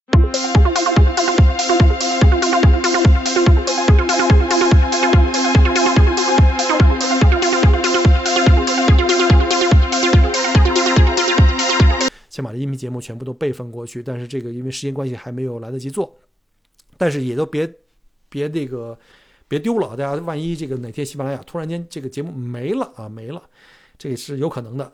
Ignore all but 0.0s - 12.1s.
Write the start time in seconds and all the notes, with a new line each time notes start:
0.13 C4 F4, kick
0.24 F4 G#4
0.34 C5 F5, open hi-hat
0.44 F5
0.55 G#4, kick
0.65 F4 C5
0.76 F4, open hi-hat
0.86 F4
0.96 G#4, kick
1.07 F4
1.17 F4, open hi-hat
1.28 F4
1.38 kick
1.59 F5, open hi-hat
1.69 F4
1.80 F4, kick
1.90 G#4
2.01 C5, open hi-hat
2.11 F5
2.21 G#4, kick
2.32 F4
2.42 F4, open hi-hat
2.53 F4
2.63 G#4, kick
2.73 F4
2.84 F4, open hi-hat
2.94 F4
3.05 kick
3.26 F5, open hi-hat
3.36 F4
3.46 F4, kick
3.57 G#4
3.67 C5 G#5, open hi-hat
3.78 F5
3.88 G#4, kick
3.98 F4
4.09 F4, open hi-hat
4.19 F4
4.30 G#4, kick
4.40 F4
4.51 F4, open hi-hat
4.61 F4
4.71 kick
4.92 F5, open hi-hat
5.03 F4
5.13 F4, kick
5.24 G#4
5.34 C5, open hi-hat
5.44 F5
5.55 G#4, kick
5.65 F4
5.76 F4, open hi-hat
5.86 F4
5.96 G#4, kick
6.07 F4
6.17 F#4, open hi-hat
6.28 F#4
6.38 kick
6.59 F5, open hi-hat
6.69 D#4
6.80 F4, kick
6.90 G#4
7.00 C5 F5, open hi-hat
7.11 F5
7.21 G#4, kick
7.32 F4
7.42 F4, open hi-hat
7.53 F4
7.63 G#4, kick
7.73 F4
7.84 F4, open hi-hat
7.94 F4
8.05 kick
8.26 F5, open hi-hat
8.36 F4
8.46 F4, kick
8.57 G#4
8.67 C5, open hi-hat
8.78 F5
8.88 G#4, kick
8.98 F4
9.09 F4, open hi-hat
9.19 F4
9.30 G#4, kick
9.40 F4
9.51 F4, open hi-hat
9.61 F4
9.71 kick
9.92 F5, open hi-hat
10.03 F4
10.13 F4, kick
10.24 G#4
10.34 C5 A#5, open hi-hat
10.44 F5
10.55 G#4, kick
10.65 F4
10.76 F4, open hi-hat
10.86 F4
10.96 G#4, kick
11.07 F4
11.17 F4, open hi-hat
11.28 F4
11.38 kick
11.59 F5, open hi-hat
11.69 F4
11.80 F4, kick
11.90 G#4
12.01 C5, open hi-hat